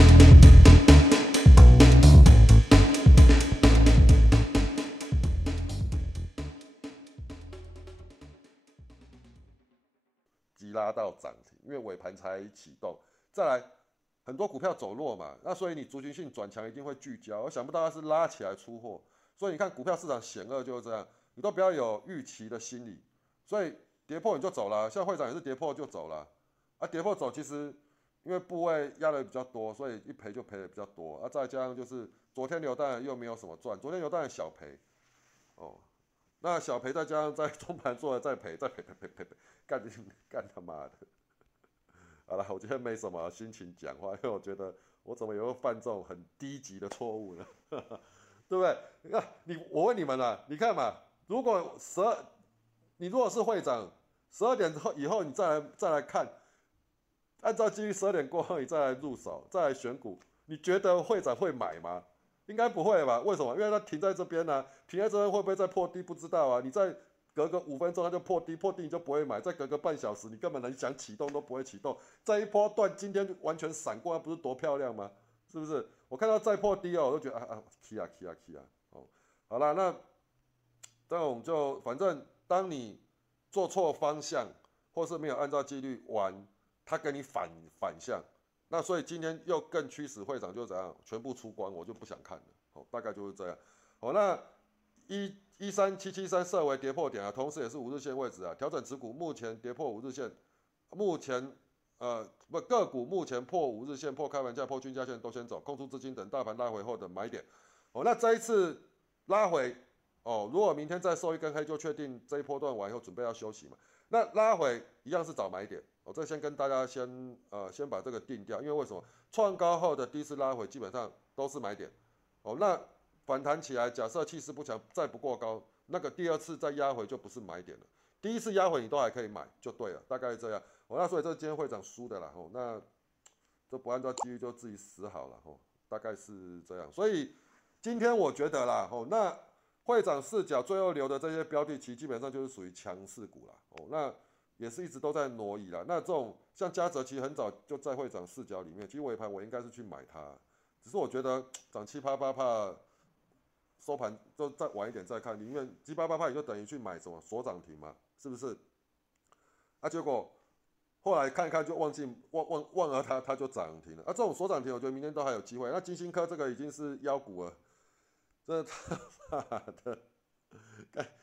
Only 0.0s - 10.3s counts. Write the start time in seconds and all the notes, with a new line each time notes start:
Already playing: E1
0.09 ride
0.20 snare, ride
0.31 kick
0.43 kick, ride
0.65 E1, snare, ride
0.77 muted picked electric bass stroke
0.88 D2, snare, ride
1.12 snare, ride
1.34 ride
1.46 kick
1.57 B1, kick, ride
1.80 snare, ride
1.92 ride
2.03 D2, open hi-hat
2.15 kick
2.26 A1, kick, ride
2.49 A1, ride
2.71 G1, snare, ride
2.94 ride
3.06 kick
3.17 kick, ride
3.29 snare
3.41 ride
3.52 muted picked electric bass stroke
3.63 A1, snare, ride
3.75 ride
3.86 snare, ride
3.98 kick
4.09 kick, ride
4.32 A1, snare, ride
4.44 muted picked electric bass stroke
4.55 G1, snare, ride
4.78 snare, ride
5.01 ride
5.12 kick
5.24 E1, kick, ride
5.46 snare, ride
5.58 ride
5.69 G1, open hi-hat
5.81 kick
5.92 E1, kick, ride
6.15 E1, ride
6.38 D2, snare, ride
6.61 ride
6.84 snare, ride
7.07 ride
7.18 muted picked electric bass stroke, kick
7.30 E1, snare, ride
7.41 ride
7.53 snare, ride
7.64 ride
7.76 snare, ride
7.87 snare, ride
7.99 E1, ride
8.10 snare, ride
8.21 D2, snare, ride
8.44 snare, ride
8.67 ride
8.79 kick
8.90 B1, snare, ride
9.01 snare, ride
9.13 B1, snare, ride
9.24 snare, ride
9.36 G1, kick, ride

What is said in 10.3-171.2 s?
急拉到涨停，因为尾盘才启动。再来很多股票走弱嘛，那所以你族群性转强一定会聚焦。我想不到它是拉起来出货，所以你看股票市场险恶就是这样，你都不要有预期的心理，所以跌破你就走了，像会长也是跌破就走了，啊跌破走其实。因为部位压的比较多，所以一赔就赔的比较多。啊，再加上就是昨天流弹又没有什么赚，昨天流弹小赔，哦，那小赔再加上在中盘做了再赔，再赔赔赔赔赔，干干他妈的！好了，我今天没什么心情讲话，因为我觉得我怎么也会犯这种很低级的错误呢？对不对？你看你，我问你们了，你看嘛，如果十二，你如果是会长，十二点后以后你再来再来看。按照基于十二点过后，你再来入手，再来选股，你觉得会长会买吗？应该不会吧？为什么？因为它停在这边呢，停在这边会不会再破低？不知道啊。你再隔个五分钟它就破低，破低你就不会买。再隔个半小时，你根本连想启动都不会启动。这一波段今天完全闪过，不是多漂亮吗？是不是？我看到再破低哦，我都觉得啊啊，K 啊 K 啊 K 啊，哦，好了，那这种就反正当你做错方向，或是没有按照纪律玩。他跟你反反向，那所以今天又更驱使会长就怎样，全部出关，我就不想看了。好，大概就是这样。好，那一一三七七三设为跌破点啊，同时也是五日线位置啊，调整持股，目前跌破五日线，目前呃不个股目前破五日线、破开盘价、破均价线都先走，空出资金等大盘拉回后的买点。哦，那这一次拉回哦，如果明天再收一根黑，就确定这一波段完以后准备要休息嘛？那拉回一样是找买点。我这先跟大家先呃先把这个定掉，因为为什么创高后的第一次拉回基本上都是买点，哦，那反弹起来，假设气势不强，再不过高，那个第二次再压回就不是买点了。第一次压回你都还可以买就对了，大概是这样。哦，那所以这今天会长输的啦，哦，那这不按照机遇就自己死好了，哦，大概是这样。所以今天我觉得啦，哦，那会长视角最后留的这些标的，其实基本上就是属于强势股啦，哦，那。也是一直都在挪移啦。那这种像嘉泽，其实很早就在会长视角里面。其实尾盘我应该是去买它，只是我觉得涨七八八怕收盘就再晚一点再看。宁愿七八八怕，你就等于去买什么锁涨停嘛，是不是？啊，结果后来看一看就忘记忘忘忘了它，它就涨停了。啊，这种所涨停，我觉得明天都还有机会。那金星科这个已经是妖股了，这他妈的，该